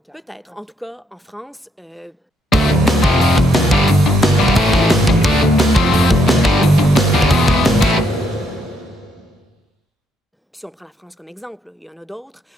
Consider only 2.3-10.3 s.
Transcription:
2.52 picked electric bass D2, overdriven electric guitar D3 F#3 A3, distorted electric guitar D4, kick, open hi-hat
2.69 picked electric bass D2, overdriven electric guitar D3 F#3, distorted electric guitar A3
2.86 picked electric bass D2, overdriven electric guitar D3 F#3, distorted electric guitar A3, snare, open hi-hat
3.02 picked electric bass F1, overdriven electric guitar F2 C3 F3, kick
3.19 picked electric bass F1, overdriven electric guitar F2 C3 F3, open hi-hat
3.37 picked electric bass F1, overdriven electric guitar F2 C3, kick
3.53 picked electric bass D2, overdriven electric guitar F2 C3, snare, open hi-hat
3.71 picked electric bass G1, overdriven electric guitar G2 D3 G3, kick
3.88 picked electric bass G1, overdriven electric guitar G2 D3, open hi-hat
4.06 picked electric bass G1, overdriven electric guitar G2 D3
4.22 picked electric bass G1, overdriven electric guitar G2 D3, snare, open hi-hat
4.38 picked electric bass B1, overdriven electric guitar G2 D3 G3
4.48 kick
4.55 picked electric bass A1, overdriven electric guitar A2 E3 A3, kick, open hi-hat
4.72 picked electric bass A1, overdriven electric guitar A2 E3 A3, kick
4.90 picked electric bass G1, overdriven electric guitar A2 E3, snare, open hi-hat
5.07 overdriven electric guitar A2 E3, kick
5.23 picked electric bass D2, overdriven electric guitar D3 A3 D4, kick, open hi-hat
5.42 picked electric bass D2, overdriven electric guitar D3 A3
5.58 picked electric bass D2, overdriven electric guitar D3 A3, snare, open hi-hat
5.75 picked electric bass F1, distorted electric guitar F2 C3, overdriven electric guitar F3 A3 C4, kick
5.92 picked electric bass F1, distorted electric guitar F2 C3, overdriven electric guitar F3 A3 C4, open hi-hat
6.08 picked electric bass F1, distorted electric guitar F2 C3, overdriven electric guitar F3 A3, kick
6.27 picked electric bass D2, distorted electric guitar F2 C3, overdriven electric guitar F3 A3, snare, open hi-hat
6.44 picked electric bass G1, overdriven electric guitar G2 D3 G3, kick
6.62 picked electric bass G1, overdriven electric guitar G2 D3, open hi-hat
6.79 picked electric bass G1, overdriven electric guitar G2 D3
6.96 picked electric bass G1, overdriven electric guitar G2 D3, snare, open hi-hat
7.13 picked electric bass D#2, overdriven electric guitar G2 D3 G3
7.22 kick
7.30 picked electric bass E1, distorted electric guitar E2 B2, overdriven electric guitar E3 G#3 B3, kick, open hi-hat
7.47 picked electric bass E1, distorted electric guitar E2 B2, overdriven electric guitar E3 G#3 B3, kick
7.65 picked electric bass G#1, distorted electric guitar E2 B2, overdriven electric guitar E3 G#3, snare, open hi-hat
7.81 picked electric bass A1, overdriven electric guitar A2 E3 A3 C4 E4 A4, kick, crash

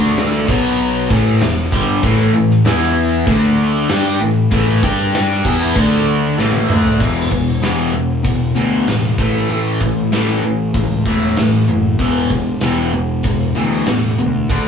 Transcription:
Already playing: picked electric bass D2, overdriven electric guitar D3 A3 D4
0.03 snare
0.17 snare, open hi-hat
0.34 snare
0.48 picked electric bass B1, overdriven electric guitar B2 F#3 B3, kick, crash
1.10 picked electric bass A1, overdriven electric guitar A2 E3 A3, kick, open hi-hat
1.41 picked electric bass E1, overdriven electric guitar E2 B2, snare, open hi-hat
1.72 picked electric bass G1, overdriven electric guitar G2 D3 G3, kick, open hi-hat
2.03 picked electric bass A1, overdriven electric guitar A2 E3 A3, kick, open hi-hat
2.34 picked electric bass A1, overdriven electric guitar A2 E3, open hi-hat
2.51 snare
2.65 picked electric bass E2, overdriven electric guitar E3 B3 E4, snare, open hi-hat
2.81 snare
2.96 open hi-hat
3.27 picked electric bass D2, overdriven electric guitar D3 A3 D4, kick, open hi-hat
3.58 open hi-hat
3.89 picked electric bass G2, overdriven electric guitar G3 D4 G4, snare, open hi-hat
4.20 picked electric bass A1, overdriven electric guitar A2 E3, open hi-hat
4.51 picked electric bass A1, overdriven electric guitar A2 E3 A3, kick, open hi-hat
4.83 picked electric bass G2, overdriven electric guitar G3 D4 G4, kick, open hi-hat
5.14 snare, open hi-hat
5.31 snare
5.45 picked electric bass E2, overdriven electric guitar E3 B3 E4, kick, crash
5.76 picked electric bass D2, overdriven electric guitar D3 A3 D4, kick
6.06 open hi-hat
6.38 picked electric bass A1, overdriven electric guitar A2 E3 A3, snare
6.53 high tom
6.69 picked electric bass D2, overdriven electric guitar D3 A3 D4, mid tom
6.84 floor tom
7.00 picked electric bass E1, overdriven electric guitar E2 B2 E3, kick, crash
7.30 picked electric bass E1, overdriven electric guitar E2 B2, kick, closed hi-hat
7.62 picked electric bass E1, overdriven electric guitar E2 B2 E3, snare, closed hi-hat
7.93 picked electric bass E1, overdriven electric guitar E2 B2, closed hi-hat
8.23 picked electric bass E1, overdriven electric guitar E2 B2, kick, closed hi-hat
8.55 picked electric bass D2, overdriven electric guitar E2 B2 E3, closed hi-hat
8.87 picked electric bass A1, overdriven electric guitar E2 B2, snare, closed hi-hat
9.18 picked electric bass A1, overdriven electric guitar A2 E3 A3, kick, closed hi-hat
9.49 picked electric bass A1, overdriven electric guitar A2 E3 A3, closed hi-hat
9.81 picked electric bass A1, overdriven electric guitar A2 E3, kick, closed hi-hat
10.12 picked electric bass A1, overdriven electric guitar A2 E3 A3, snare, closed hi-hat
10.43 picked electric bass A1, overdriven electric guitar A2 E3, closed hi-hat
10.74 picked electric bass C#2, overdriven electric guitar A2 E3, kick, closed hi-hat
11.05 picked electric bass E1, overdriven electric guitar A2 E3 A3, kick, closed hi-hat
11.36 picked electric bass A1, overdriven electric guitar A2 E3, snare, closed hi-hat
11.68 picked electric bass F#1, overdriven electric guitar A2 E3, closed hi-hat
11.99 picked electric bass E1, overdriven electric guitar E2 B2 E3, kick, closed hi-hat
12.30 picked electric bass E1, overdriven electric guitar E2 B2, kick, closed hi-hat
12.60 picked electric bass E1, overdriven electric guitar E2 B2 E3, snare, closed hi-hat
12.92 picked electric bass E1, overdriven electric guitar E2 B2, closed hi-hat
13.23 picked electric bass E1, overdriven electric guitar E2 B2, kick, closed hi-hat
13.55 picked electric bass D2, overdriven electric guitar E2 B2 E3, closed hi-hat
13.86 picked electric bass A1, overdriven electric guitar E2 B2, snare, closed hi-hat
14.18 picked electric bass D2, overdriven electric guitar E2 B2, closed hi-hat
14.50 picked electric bass D2, overdriven electric guitar D3 A3 D4, kick, closed hi-hat

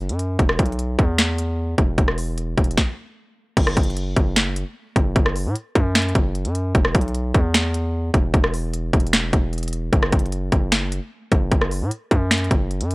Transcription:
Already playing: 808-style bass F#1
0.09 808-style bass F#2, closed hi-hat
0.19 closed hi-hat
0.39 808-style bass E1, kick, closed hi-hat
0.49 cross-stick
0.59 808-style bass B1, kick, closed hi-hat
0.66 closed hi-hat
0.72 closed hi-hat
0.79 closed hi-hat
0.99 808-style bass E2, kick, closed hi-hat
1.18 finger snap, snare, closed hi-hat
1.38 closed hi-hat
1.78 808-style bass E1, kick, closed hi-hat
1.98 808-style bass E1, kick, closed hi-hat
2.08 cross-stick
2.18 open hi-hat
2.38 closed hi-hat
2.58 808-style bass E1, kick, closed hi-hat
2.64 closed hi-hat
2.71 closed hi-hat
2.77 kick, snare
3.57 808-style bass F#1, kick, closed hi-hat, crash
3.67 cross-stick
3.77 808-style bass F#1, kick, closed hi-hat
3.83 closed hi-hat
3.90 closed hi-hat
3.97 closed hi-hat
4.16 808-style bass F#1, kick, closed hi-hat
4.36 finger snap, snare, closed hi-hat
4.56 closed hi-hat
4.96 808-style bass F#1, kick, closed hi-hat
5.16 808-style bass F#1, kick, closed hi-hat
5.26 cross-stick
5.36 open hi-hat
5.46 808-style bass A2
5.56 closed hi-hat
5.75 808-style bass F#2, kick, closed hi-hat
5.95 finger snap, snare, closed hi-hat
6.02 closed hi-hat
6.09 closed hi-hat
6.15 808-style bass F#1, kick, closed hi-hat
6.35 closed hi-hat
6.45 808-style bass F#2, closed hi-hat
6.55 closed hi-hat
6.75 808-style bass E1, kick, closed hi-hat
6.85 cross-stick
6.95 808-style bass B1, kick, closed hi-hat
7.01 closed hi-hat
7.08 closed hi-hat
7.15 closed hi-hat
7.34 808-style bass E2, kick, closed hi-hat
7.54 finger snap, snare, closed hi-hat
7.74 closed hi-hat
8.14 808-style bass E1, kick, closed hi-hat
8.34 808-style bass E1, kick, closed hi-hat
8.44 cross-stick
8.54 open hi-hat
8.74 closed hi-hat
8.93 808-style bass E1, kick, closed hi-hat
9.00 closed hi-hat
9.07 closed hi-hat
9.13 finger snap, snare, closed hi-hat
9.33 808-style bass E1, kick, closed hi-hat
9.53 closed hi-hat
9.58 closed hi-hat
9.63 closed hi-hat
9.68 closed hi-hat
9.73 closed hi-hat
9.93 808-style bass F#1, kick, closed hi-hat
10.03 cross-stick
10.12 808-style bass F#1, kick, closed hi-hat
10.19 closed hi-hat
10.26 closed hi-hat
10.32 closed hi-hat
10.52 808-style bass F#1, kick, closed hi-hat
10.72 finger snap, snare, closed hi-hat
10.92 closed hi-hat
11.32 808-style bass F#1, kick, closed hi-hat
11.52 808-style bass F#1, kick, closed hi-hat
11.61 cross-stick
11.71 open hi-hat
11.81 808-style bass A2
11.91 closed hi-hat
12.11 808-style bass F#2, kick, closed hi-hat
12.31 finger snap, snare, closed hi-hat
12.38 closed hi-hat
12.44 closed hi-hat
12.51 808-style bass F#1, kick, closed hi-hat
12.71 closed hi-hat
12.81 808-style bass F#2, closed hi-hat
12.91 closed hi-hat

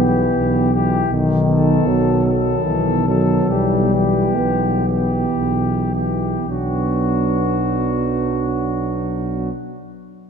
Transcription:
Already playing: tuba B1, euphonium B3
0.00 trombone E3, french horn section B3, trumpet section G4
0.38 tuba B1
0.71 trombone E3, french horn section B3, trumpet section G4
1.10 tuba B1, euphonium D#3
1.48 trombone D#3, french horn section B3, trumpet section A4
1.86 tuba B1, euphonium F#3
2.24 trombone D#3, french horn section B3, trumpet section A4
2.65 tuba B1, euphonium E3
3.06 trombone D#3, euphonium F#3, french horn section B3, trumpet section A4
3.48 tuba B1, trombone E3, euphonium G3, french horn section B3, trumpet section G4
3.93 trombone E3, french horn section B3, trumpet section G4
4.38 tuba B1, euphonium B3
4.86 trombone E3, french horn section B3, trumpet section G4
5.37 tuba B1
5.92 trombone E3, french horn section B3, trumpet section G4
6.48 tuba B1, trombone F#3, euphonium B3, french horn section D4, trumpet section F#4

